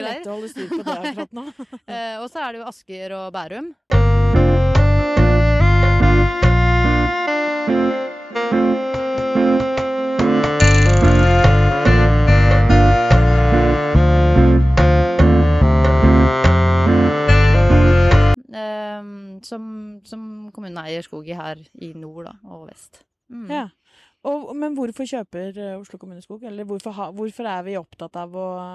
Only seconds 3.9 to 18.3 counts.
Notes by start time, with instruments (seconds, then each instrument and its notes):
3.91 fingered electric bass G1, tenor saxophone A#3, cajon slap, cowbell
4.33 fingered electric bass F1, clean electric guitar A#3 D4 F4, tenor saxophone C4, cajon slap
4.58 cajon slap
4.75 fingered electric bass G1, tenor saxophone D4, cajon bass, cajon slap, cowbell
5.17 fingered electric bass A1, clean electric guitar A#3 D4 F4, cajon slap, cowbell
5.40 cajon slap
5.59 fingered electric bass G1, tenor saxophone F4, cajon slap
5.83 cowbell
6.00 fingered electric bass G1, clean electric guitar A#3 D4 F4, tenor saxophone F4, cajon slap
6.25 cajon slap
6.42 fingered electric bass A#1, tenor saxophone F4, cajon bass, cajon slap, cowbell
6.84 clean electric guitar A#3 D4 F4
7.09 muted clean electric guitar stroke, cajon slap
7.27 tenor saxophone D4
7.67 clean electric guitar A3 C4 F4, tenor saxophone C4
8.35 tenor saxophone A#3
8.52 clean electric guitar A3 C4 F4, tenor saxophone C4
8.94 cajon slap
9.18 cajon slap
9.35 clean electric guitar A3 C4 F4
9.60 cajon slap
9.77 cajon slap
10.18 tenor saxophone D3, clean electric guitar A3 C4 F4, cajon slap
10.43 muted clean electric guitar stroke, cajon slap
10.60 fingered electric bass G1, tenor saxophone D4, cajon slap, vibraslap
10.86 tenor saxophone F3
11.02 fingered electric bass F1, clean electric guitar A#3 D4 F4, tenor saxophone F4, cajon slap
11.28 cajon slap
11.44 fingered electric bass G1, tenor saxophone D3, cajon bass, cajon slap, cowbell
11.71 tenor saxophone D3
11.85 fingered electric bass A1, clean electric guitar A#3 D4 F4, tenor saxophone D4, cajon slap, cowbell
12.09 cajon slap
12.27 fingered electric bass G1, tenor saxophone A#2 D4, cajon slap
12.51 cowbell
12.68 fingered electric bass G1, tenor saxophone A#2 F4, clean electric guitar A#3 D4 F4, cajon slap
13.11 fingered electric bass A#1, tenor saxophone D3, cajon bass, cajon slap, cowbell
13.52 clean electric guitar A#3 D4 F4
13.77 muted clean electric guitar stroke
13.94 fingered electric bass D2, tenor saxophone F3, cajon slap
14.36 fingered electric bass C2, clean electric guitar A3 C4 F4, cajon slap
14.61 cajon slap
14.77 fingered electric bass D2, tenor saxophone F3, cajon bass, cajon slap, cowbell
15.19 fingered electric bass D#2, tenor saxophone D3, clean electric guitar A3 C4 F4, cajon slap, cowbell
15.43 cajon slap
15.60 fingered electric bass D2, tenor saxophone C3, cajon slap
15.85 cowbell
16.02 fingered electric bass D2, clean electric guitar A3 C4 F4, cajon slap
16.44 fingered electric bass F2, cajon bass, cajon slap, cowbell
16.86 tenor saxophone D3, clean electric guitar A3 C4 F4
17.10 muted clean electric guitar stroke, cajon slap
17.28 fingered electric bass G1, tenor saxophone D4
17.54 tenor saxophone F3
17.70 fingered electric bass F1, clean electric guitar A#3 D4 F4, tenor saxophone F4
18.11 fingered electric bass G1, tenor saxophone D3, cajon bass, cajon slap, cowbell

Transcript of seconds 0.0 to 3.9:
Ikke lett å holde styr på det akkurat nå. uh, og så er det jo Asker og Bærum,